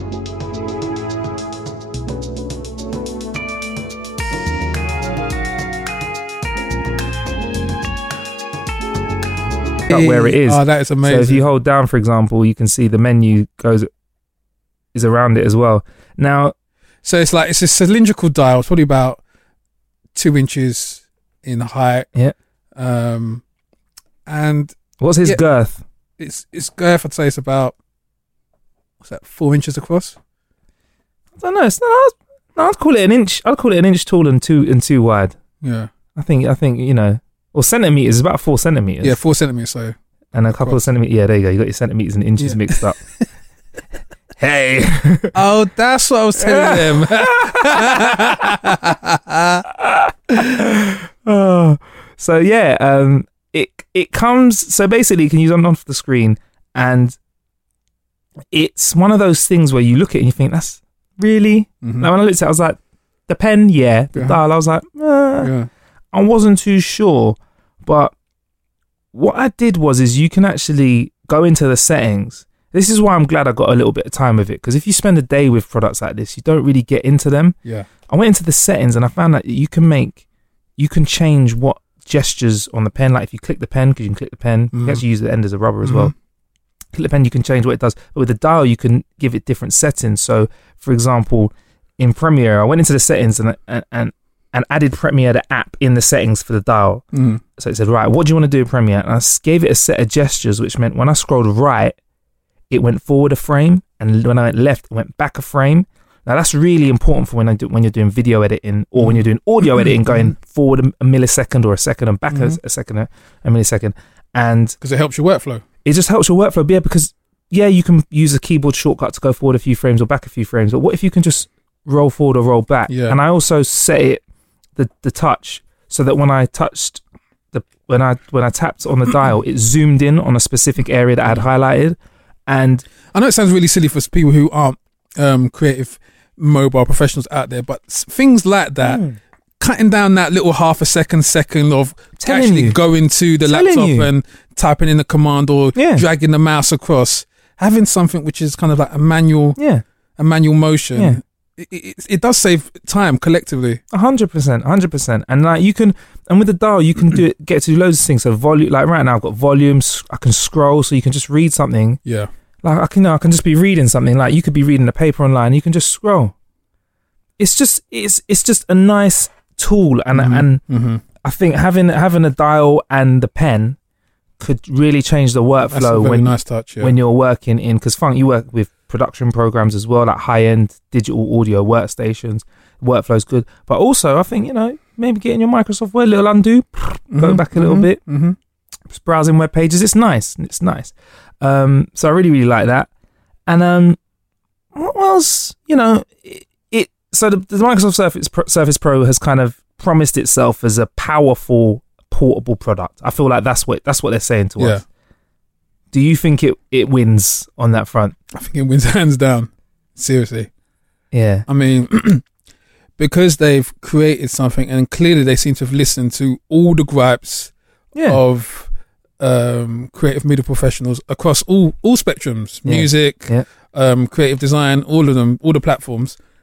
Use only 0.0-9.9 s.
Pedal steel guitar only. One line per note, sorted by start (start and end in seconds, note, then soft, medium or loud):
3.36 4.22 D5 medium
4.20 4.71 A#4 medium
4.76 5.33 G#4 medium
5.32 5.89 F#4 medium
5.89 6.45 G#4 medium
6.45 7.02 A#4 medium
7.01 7.84 C5 medium
7.85 8.70 C#5 medium
8.69 9.26 A4 loud
9.25 9.82 G#4 medium
9.81 9.90 F#4 medium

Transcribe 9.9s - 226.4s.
and pick up where it is. Oh, that is amazing. So if you hold down, for example, you can see the menu goes is around it as well. Now, So it's like it's a cylindrical dial. It's probably about two inches in height. Yeah. Um, and what's his Yeah. girth? its its girth, I'd say, it's about what's that? Four inches across. I don't know. It's not, no, I'd call it an inch. I'd call it an inch tall and two and two wide. Yeah. I think. I think you know. Or centimeters is about four centimeters. Yeah, four centimeters. So and a couple of centimeters. Yeah, there you go. You got your centimeters and inches Yeah. mixed up. hey. oh, that's what I was telling them. oh. So yeah, um, it it comes. So basically, you can use it on off the screen, and it's one of those things where you look at it and you think, "That's really." Mhm. Like when I looked at, it, I was like, "The pen, yeah." The Yeah. dial, I was like, eh. Yeah. I wasn't too sure, but what I did was is you can actually go into the settings. This is why I'm glad I got a little bit of time with it because if you spend a day with products like this, you don't really get into them. Yeah. I went into the settings and I found that you can make, you can change what gestures on the pen. Like if you click the pen, because you can click the pen, you Mhm. can actually use the end as a rubber as well. Click the pen, you can change what it does. But with the dial, you can give it different settings. So, for example, in Premiere, I went into the settings and and and, and added Premiere the app in the settings for the dial. Mm. So it said, right, what do you want to do in Premiere? And I gave it a set of gestures, which meant when I scrolled right, it went forward a frame, and when I went left, it went back a frame. Now that's really important for when I do when you're doing video editing or when you're doing audio mm. editing, going mm. forward a, millisecond or a second and back a, mm-hmm. a second, a, a millisecond, and Because it helps your workflow. it just helps your workflow. Yeah, because yeah, you can use a keyboard shortcut to go forward a few frames or back a few frames, but what if you can just roll forward or roll back? Yeah. And I also set it the the touch so that when I touched the when I when I tapped on the dial, it zoomed in on a specific area that I had highlighted, and I know it sounds really silly for people who aren't um, creative mobile professionals out there, but things like that, Hmm. cutting down that little half a second, second of Telling actually you. going to the Telling laptop you. and typing in the command or Yeah. dragging the mouse across, having something which is kind of like a manual, yeah, a manual motion. Yeah. It, it, it does save time collectively. A hundred percent, a hundred percent, and like you can, and with the dial, you can do it, get to do loads of things. So volume, like right now, I've got volumes. I can scroll, so you can just read something. Yeah. Like I can, know I can just be reading something. Like you could be reading a paper online, you can just scroll. It's just, it's, it's just a nice tool, and and Mm-hmm. I think having having a dial and the pen could really change the workflow when nice touch. Yeah. when you're working in because funk you work with production programs as well like high-end digital audio workstations. Workflow's good. But also i think you know maybe getting your microsoft word a little undo going back a little bit. Hmm just browsing web pages it's nice. It's nice. Um so i really really like that. And um what else? You know it, it so the, the microsoft surface pro, surface pro has kind of promised itself as a powerful portable product. I feel like that's what that's what they're saying to Yeah. us do you think it it wins on that front I think it wins hands down. Seriously. yeah I mean, because they've created something and clearly they seem to have listened to all the gripes yeah of um, creative media professionals across all all spectrums, Yeah. music, Yeah. um, creative design, all of them, all the platforms,